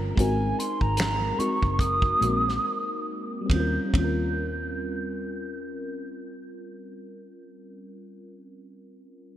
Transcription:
Already playing: G1 G3 C4 C#4 F4 A#4
0.16 G#1 G#3 C4 D#4 F#4 G#5, kick, closed hi-hat
0.20 A#4
0.59 C6, closed hi-hat
0.81 G#1 A#5, kick
0.97 finger snap, snare, closed hi-hat
1.37 G#3 C4 D#4 F#4 C#6, muted fingered electric bass stroke, closed hi-hat
1.41 A#4
1.62 F#1, kick
1.79 D#6, kick, closed hi-hat
2.02 kick
2.20 A#1 G#3 A#3 D#4 F#4, closed hi-hat
2.24 C4 A#4
2.48 snare
3.41 G3
3.46 C4, kick
3.50 D#2 C#4 G6, ride
3.55 F4
3.60 A#4
3.86 G3
3.90 C4, kick
3.94 D#2 C#4 G6, ride
3.99 F4
4.04 A#4

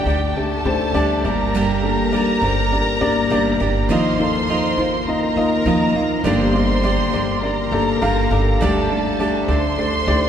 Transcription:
Already playing: D3 A3 D4 G4 D5 G5
0.05 D2 A3 D4 G4 A4 D5
0.10 D4
0.36 A3 D4 G4 A4 D5 A5
0.65 D2 A3 D4 G4 C5
0.94 D2 G3 A3 D4 G4 D5
0.99 A4
1.24 G1 G2 A#3 D4 G4 A#4 D5 A#5
1.28 G3
1.54 G2 D3 G3 A#3 G4 A#4
1.82 A#3 D4 G4 A4
2.12 G3 A#3 D4 G4 D5
2.16 A#4
2.42 G1 G3 A#3 D4 G4 A#4 C5
2.72 A#3 D4 G4 D5
3.01 G1 A#3 D4 G4 D5
3.30 G1 G3 A#3 D4 G4 A#4 D5
3.60 G1 G3 A#3 D4 G4 A#4 D5
3.89 D#2 D#3 F3 A#3 D#4 F4 A#4 C5 D#5 C6
4.19 A#3 D#4 F4 A4
4.48 F3 A#3 D#4 F4 A#4 D#5
4.77 D#2 A#3 D#4 F4 A#4 C5
5.06 A#3 D#4 F4 A#4 D#5 A#5
5.36 D#2 A#3 D#4 F4 D#5
5.65 D#2 F3 A#3 D#4 F4 A#4 D#5
5.95 D#2 A#3 D#4 F4 A#4 D#5
5.99 A#3
6.24 G1 G2 D3 G3 A#3 D4 G4 A#4 C5 D5 C6
6.54 A#3 D4 G4 D5
6.83 G3 A#3 D4 G4 A#4 D5
7.13 G1 G3 A#3 D4 G4 A#4 D5
7.42 A#3 D4 G4 A#4 D5 A#5
7.71 G1 A#3 D4 G4 A4
8.01 G1 G3 A#3 D4 G4 A#4 F5
8.31 G1 G3 A#3 D4 G4 A4 A#4
8.60 D2 D3 G3 A3 D4 G4 A4 D5 A5
8.90 A3 D4 G4 D5
9.19 G3 A3 D4 G4 A4 D5
9.48 D2 A3 D4 G4 A4 C5 D5 C6
9.52 D4
9.78 A3 D4 G4 D5
10.07 D2 A3 D4 G4 D5

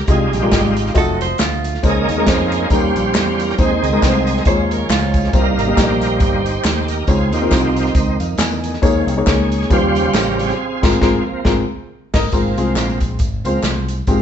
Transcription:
0.04 C2 G3 G#3 A#4, closed hi-hat
0.08 C3 G#3 D#4 F4 G4 G#4 D#5, kick, tambourine
0.33 A#1 D#4 G4, closed hi-hat, tambourine
0.43 G#3 F4 G4 A#4
0.51 G#1 G3 F4 G4 D#5, kick, snare, clap, closed hi-hat, tambourine
0.57 G#3
0.77 closed hi-hat, tambourine
0.86 snare
0.94 F1 F#3 A3 D#4 F4 F#4 A4 D#5, kick, closed hi-hat, tambourine
1.21 C5, closed hi-hat, tambourine
1.38 D2 F4, snare, clap, closed hi-hat, tambourine
1.64 closed hi-hat, tambourine
1.74 snare
1.83 C#2 C#3 G#3 A#3 C#4 D#4 G#4 A#4 C5 D#5, kick, closed hi-hat, tambourine
2.09 D#2, closed hi-hat, tambourine
2.18 G#3 C#4 D#4 A#4
2.23 C#5, snare, closed hi-hat
2.27 F2 G#3 C4 D#4 G#4 C5, kick, clap, tambourine
2.32 C#4
2.52 closed hi-hat, tambourine
2.70 D#2 D#3 G3 C#4 D#4 F4 G4 A#4 C5, kick, closed hi-hat, tambourine
2.95 A#1, closed hi-hat, tambourine
3.14 E2, snare, clap, closed hi-hat, tambourine
3.40 A#4, closed hi-hat, tambourine
3.50 snare
3.58 D#2 D#3 G#3 C4 D#4 G#4 C5, kick, closed hi-hat, tambourine
3.83 C#2 D#5, closed hi-hat, tambourine
3.92 G#3 C4 D#4 A#4
4.01 C2 G#3 C4 D#4 B4, kick, snare, clap, closed hi-hat, tambourine
4.07 C5
4.12 F5
4.23 D#5
4.27 closed hi-hat, tambourine
4.32 C#5
4.37 D#5, snare
4.45 D#2 D#3 F3 G#3 C#4 D#4 F4 C5 C#5, kick, closed hi-hat, tambourine
4.71 A#4, closed hi-hat, tambourine
4.89 C#2 F4, snare, clap, closed hi-hat, tambourine
5.14 kick, closed hi-hat, tambourine
5.24 snare
5.33 C2 C3 G3 A#3 D#4 G4 A#4 C5 F5, kick, closed hi-hat, tambourine
5.58 G#1, closed hi-hat, tambourine
5.67 A#3 D#4 G4 D#5
5.77 A#1 A#3 D#4 G4 C5 D5, kick, snare, clap, closed hi-hat, tambourine
5.82 D#5
6.01 closed hi-hat, tambourine
6.20 G1 G3 A#3 D#4 G4 C5, kick, closed hi-hat, tambourine
6.46 closed hi-hat, tambourine
6.64 D#2, snare, clap, closed hi-hat, tambourine
6.83 A4
6.88 A#4, closed hi-hat, tambourine
7.07 C#2 C#3 C4 D#4 F4 G#4 C#5, kick, closed hi-hat, tambourine
7.33 D#2 D#3 C4 D#4 G4, closed hi-hat, tambourine
7.41 C4 D#4 F4 A#4
7.50 C2 C4 D#4 F4 C5, kick, snare, clap, closed hi-hat, tambourine
7.77 closed hi-hat, tambourine
7.86 snare
7.95 C#2, kick, closed hi-hat, tambourine
8.20 F2 F5, closed hi-hat, tambourine
8.38 E2 G#5, snare, clap, closed hi-hat, tambourine
8.64 closed hi-hat, tambourine
8.73 snare
8.82 D#2 D#3 F3 G#3 A#3 C#4 D#4 G#4 C#5, kick, closed hi-hat, tambourine
9.07 C2, closed hi-hat, tambourine
9.17 A#3 D#4 G#4 C#5
9.26 C#2 A#3 C#4 D#4 G#4 C#5, kick, snare, clap, closed hi-hat, tambourine
9.51 closed hi-hat, tambourine
9.61 snare
9.70 D#2 C#3 D#3 F3 G3 C#4 F4 G4 B4 C5, kick, closed hi-hat, tambourine
9.76 C5
9.95 closed hi-hat, tambourine
10.13 A1 A#4, snare, clap, closed hi-hat, tambourine
10.39 C4 F4 G#4, closed hi-hat, tambourine
10.49 snare
10.82 G#1 G#3 C4 F4 A#4, kick, snare, crash
11.01 G#1 G#3 C4 F4 A#4, kick, snare
11.26 F3 A#3 C4
11.45 G#1 G#3 C4 F4 A#4, kick, snare
12.14 G#1 A#4 D#5, kick, snare, crash
12.32 G#1 G#2 F3 G#3 A#3 C4 F4 A#4, kick, closed hi-hat, tambourine
12.57 C2 G#3 C4 F4 G#4, closed hi-hat, tambourine
12.76 A#1, snare, clap, closed hi-hat, tambourine
13.01 kick, closed hi-hat, tambourine
13.19 G#1, kick, closed hi-hat, tambourine
13.44 C#2 F3 G#3 A#3 C4 F4 C5, closed hi-hat, tambourine
13.62 C2, snare, clap, closed hi-hat, tambourine
13.88 closed hi-hat, tambourine
14.07 G#1 G#2 F3 G#3 A#3 C4 F4 G4, kick, closed hi-hat, tambourine

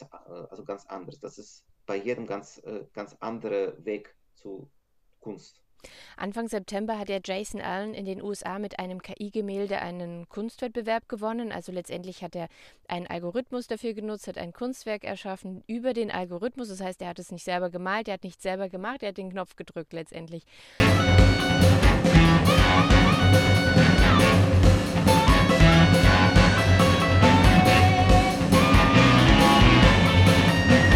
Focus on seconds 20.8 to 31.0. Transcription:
Already playing: E5
20.85 F#1 F#2, tambourine
20.96 F#5, muted distorted electric guitar stroke, muted picked electric bass stroke
21.06 F#1 F#2, tambourine
21.18 kick, snare, open hi-hat
21.40 F#5, tambourine
21.50 muted distorted electric guitar stroke, muted picked electric bass stroke
21.59 F#1 F#2, snare, open hi-hat, tambourine
21.71 muted distorted electric guitar stroke, muted picked electric bass stroke
21.82 F#1 F#2, kick, tambourine
21.92 muted distorted electric guitar stroke, muted picked electric bass stroke, tambourine
22.04 snare, open hi-hat
22.13 E2 E3, kick
22.25 tambourine
22.34 F#1 F#2
22.45 D#5, muted picked electric bass stroke, muted distorted electric guitar stroke, snare, open hi-hat, tambourine
22.57 F#1 F#2, kick, tambourine
22.62 F#5
22.76 D#5, muted picked electric bass stroke, muted distorted electric guitar stroke, tambourine
22.90 F#1 F#2 F#5, kick, snare, open hi-hat
22.99 F#1 F#2
23.06 D#5
23.11 muted picked electric bass stroke, muted distorted electric guitar stroke, tambourine
23.20 F#1 F#2 F#5, tambourine
23.32 F#5, muted picked electric bass stroke, muted distorted electric guitar stroke, snare, open hi-hat, tambourine
23.43 F#1 F#2
23.54 muted picked electric bass stroke, muted distorted electric guitar stroke, tambourine
23.65 F#1 F#2, tambourine
23.75 E1 E2, snare, open hi-hat
23.86 F#1 F#2
23.98 F#1 F#2, kick, tambourine
24.08 F#1 F#2
24.19 A1 A2, snare, open hi-hat, tambourine
24.30 F#1 F#2, tambourine
24.41 muted picked electric bass stroke, muted distorted electric guitar stroke
24.52 F#1 F#2, tambourine
24.63 kick, snare, open hi-hat, tambourine
24.75 tambourine
24.86 tambourine
24.95 muted picked electric bass stroke, muted distorted electric guitar stroke
25.04 F#1 F#2 A4, snare, open hi-hat, tambourine
25.15 muted picked electric bass stroke, muted distorted electric guitar stroke
25.27 F#1 F#2 C#5, kick, tambourine
25.38 muted picked electric bass stroke, muted distorted electric guitar stroke, tambourine
25.49 E5, snare, open hi-hat, tambourine
25.60 E2 E3, kick, tambourine
25.69 F#5, tambourine
25.81 F#1 F#2
25.91 muted distorted electric guitar stroke, muted picked electric bass stroke, snare, open hi-hat, tambourine
26.03 F#1 F#2, kick, tambourine
26.15 tambourine
26.25 muted distorted electric guitar stroke, muted picked electric bass stroke, tambourine
26.35 F#1 F#2, kick, snare, crash
26.45 F#1 F#2
26.55 E5, muted picked electric bass stroke, muted distorted electric guitar stroke, tambourine
26.67 F#1 F#2, tambourine
26.77 C#5, muted picked electric bass stroke, muted distorted electric guitar stroke, snare, open hi-hat, tambourine
26.86 F#1
26.91 F#2
26.98 muted picked electric bass stroke, muted distorted electric guitar stroke, tambourine
27.02 E5
27.08 F#1 F#2, tambourine
27.19 E1 E2 A4, snare, open hi-hat
27.31 F#1 F#2
27.43 F#1 F#2 F#4, kick, tambourine
27.53 F#1
27.57 F#2
27.62 A1, snare, open hi-hat, tambourine
27.67 A2
27.74 F#1 F#2, tambourine
27.85 muted picked electric bass stroke, muted distorted electric guitar stroke
27.98 F#1 F#2, tambourine
28.09 kick, snare, open hi-hat
28.30 tambourine
28.41 muted distorted electric guitar stroke, muted picked electric bass stroke, tambourine
28.51 F#1 F#2 A#4 F#5, snare, open hi-hat, tambourine
28.62 muted distorted electric guitar stroke, muted picked electric bass stroke
28.72 F#1 F#2 A#4 F#5, kick, tambourine
28.84 muted picked electric bass stroke, muted distorted electric guitar stroke, tambourine
28.93 B1 B2 A#4 F#5, snare, open hi-hat
29.18 C#5 A5, tambourine
29.26 C#2 C#3, kick
29.39 C#5 A5, snare, open hi-hat, tambourine
29.51 tambourine
29.60 B1 B2 C#5 A5, kick
29.73 tambourine
29.81 F#1 F#2 E5 C#6, kick, snare, open hi-hat
29.92 F#1 F#2
30.03 muted distorted electric guitar stroke, muted picked electric bass stroke, tambourine
30.07 E5 C#6
30.13 F#1 F#2, tambourine
30.25 E5 C#6, muted picked electric bass stroke, muted distorted electric guitar stroke, snare, open hi-hat, tambourine
30.36 F#1 F#2
30.47 A#5, muted picked electric bass stroke, muted distorted electric guitar stroke, tambourine
30.56 F#1 F#2, tambourine
30.67 E1 E2, snare, open hi-hat
30.79 F#1 F#2
30.91 F#1 F#2, kick, tambourine

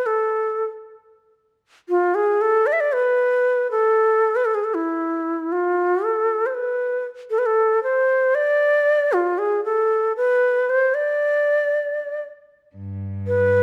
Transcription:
0.06 A4
1.89 F4
2.15 G#4
2.41 A4
2.67 D5
2.73 E5
2.80 D5
2.94 B4
3.71 A4
4.36 B4
4.45 A4
4.55 G#4
4.64 A4
4.75 E4
5.52 F4
6.04 A4
6.46 C5
6.55 B4
7.30 A4
7.38 B4
7.46 A4
7.83 C5
8.35 D5
9.13 F4
9.38 G#4
9.65 A4
10.17 B4
10.69 C5
10.94 D5
12.76 G2
13.27 B4

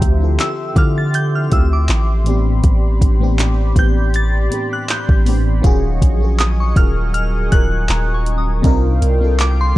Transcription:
Already playing: D3 F3 C4 E4 F4 G4 E5 G5 C6 G6
0.02 D2, kick, closed hi-hat
0.19 D3 C4 E4 F4
0.24 A4
0.40 E6, clap, closed hi-hat
0.74 D3 C4 E4 F4 D6, kick, closed hi-hat
0.78 G4 F6
0.98 A6
1.14 G6, closed hi-hat
1.35 F6
1.49 D2 D3 C4 E4 F4 E6, kick, closed hi-hat
1.54 G4
1.73 D6
1.89 A1, clap, closed hi-hat
2.24 A2 E3 B3 C4 D4 G4 D5 B5, closed hi-hat
2.29 G4
2.64 A1, kick, closed hi-hat
3.01 A1, kick, closed hi-hat
3.19 A2 E3 B3 C4 D4
3.24 G4
3.39 clap, closed hi-hat
3.74 A1 A2 E3 B3 C4 D4, kick, closed hi-hat
3.79 G4 G6
4.14 A6, closed hi-hat
4.49 A2 E3 B3 C4 D4, closed hi-hat
4.54 G4
4.73 F#6
4.89 G6, clap, closed hi-hat
5.09 A1, kick
5.24 A2 E3 B3 C4 D4, open hi-hat
5.29 G4
5.62 D#3 F#3 C#4 F4 F#4 D#5 G#5 C#6, kick, closed hi-hat
5.66 G#4
6.02 A#1, kick, closed hi-hat
6.20 D#3 C#4 F4 F#4
6.24 G#4
6.39 D#6, clap, closed hi-hat
6.60 C#6
6.74 D#1 D#3 C#4 F4 F#4 F6, kick, closed hi-hat
6.79 A#4
7.14 F6, closed hi-hat
7.50 D#1 D#3 C#4 F4 F#4 F#6, kick, closed hi-hat
7.54 A#4
7.89 D#1 A#5, clap, closed hi-hat
8.14 C#6
8.26 closed hi-hat
8.38 D#6
8.62 C2 C3 C4 D4 D#4 F4 F5 G5, kick, closed hi-hat
8.67 A#4
9.02 C2, closed hi-hat
9.19 C3 C4 D4 D#4 F4
9.24 A4
9.40 D6, clap, closed hi-hat
9.61 C6
9.74 C3

